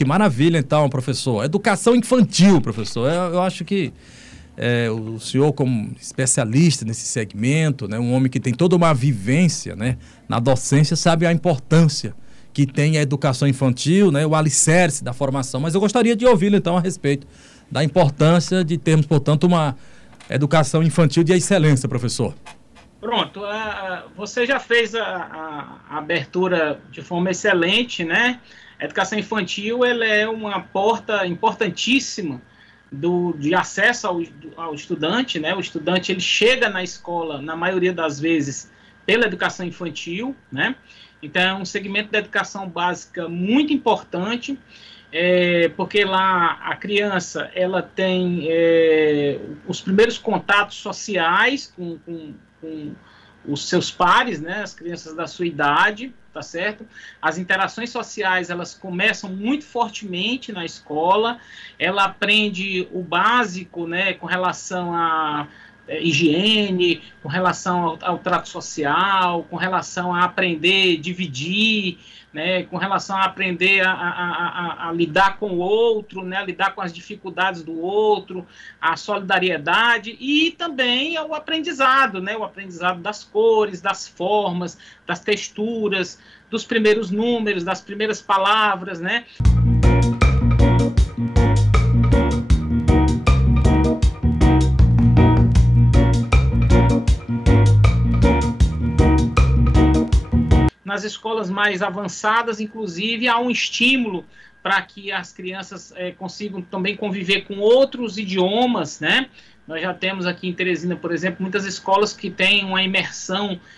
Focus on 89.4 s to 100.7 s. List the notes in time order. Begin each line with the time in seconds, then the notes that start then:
89.45 A#1, kick, closed hi-hat
89.65 A#2
89.83 A#1 F3 A#3 C#4 F4 A#4, kick, cross-stick, closed hi-hat
90.02 A#2, closed hi-hat
90.21 C2, kick, cross-stick, closed hi-hat
90.41 A#1 A#2, muted clean electric guitar stroke
90.59 A#1 F3 A#3 C#4 F4 A#4, kick, closed hi-hat
90.79 A#3 C#4, closed hi-hat
90.97 kick, closed hi-hat
91.17 A#2
91.36 G#1 F3 A#3 C#4 F4 A#4, kick, closed hi-hat
91.56 closed hi-hat
91.74 A#1, kick, cross-stick, closed hi-hat
91.93 A#2
92.12 D2 F3 A#3 C#4 F4 A#4, kick, closed hi-hat
92.31 A#2, muted clean electric guitar stroke, closed hi-hat
92.50 D#2, kick, closed hi-hat
92.70 D#2 A#2
92.88 C#2 F#3 A#3 D#4 F#4 A#4, kick, closed hi-hat
93.08 D#2 A#2, closed hi-hat
93.27 C2, kick, cross-stick, closed hi-hat
93.46 D#2 A#2
93.64 C#2 F#3 A#3 D#4 F#4 A#4, kick, closed hi-hat
93.84 A#3 D#4, closed hi-hat
94.02 kick, closed hi-hat
94.23 D#2 A#2, muted clean electric guitar stroke
94.41 C2 F#3 A#3 D#4 F#4 A#4, kick, closed hi-hat
94.61 closed hi-hat
94.79 A#1, kick, high tom
94.98 D#2 A#2, mid tom
95.17 F#3 A#3 D#4 F#4 A#4, mid tom
95.37 D#2 A#2, floor tom
95.55 A#1, kick, closed hi-hat
95.76 A#2
95.93 A#1 F3 A#3 C#4 F4 A#4, kick, cross-stick, closed hi-hat
96.14 A#2, closed hi-hat
96.32 C2, kick, cross-stick, closed hi-hat
96.52 A#1 A#2, muted clean electric guitar stroke
96.70 A#1 F3 A#3 C#4 F4 A#4, kick, closed hi-hat
96.89 A#3 C#4, closed hi-hat
97.08 kick, closed hi-hat
97.28 A#2
97.46 G#1 F3 A#3 C#4 F4 A#4, kick, closed hi-hat
97.66 closed hi-hat
97.84 A#1, kick, cross-stick, closed hi-hat
98.05 A#2
98.22 D2 F3 A#3 C#4 F4 A#4, kick, closed hi-hat
98.41 A#2, muted clean electric guitar stroke, closed hi-hat
98.60 D#2, kick, closed hi-hat
98.81 D#2 A#2
98.98 C#2 F#3 A#3 D#4 F#4 A#4, kick, closed hi-hat
99.18 D#2 A#2, closed hi-hat
99.37 C2, kick, cross-stick, closed hi-hat
99.56 D#2 A#2
99.75 C#2 F#3 A#3 D#4 F#4 A#4, kick, closed hi-hat
99.94 A#3 D#4, closed hi-hat
100.13 kick, closed hi-hat
100.32 D#2 A#2, muted clean electric guitar stroke
100.51 C2 F#3 A#3 D#4 F#4 A#4, kick, closed hi-hat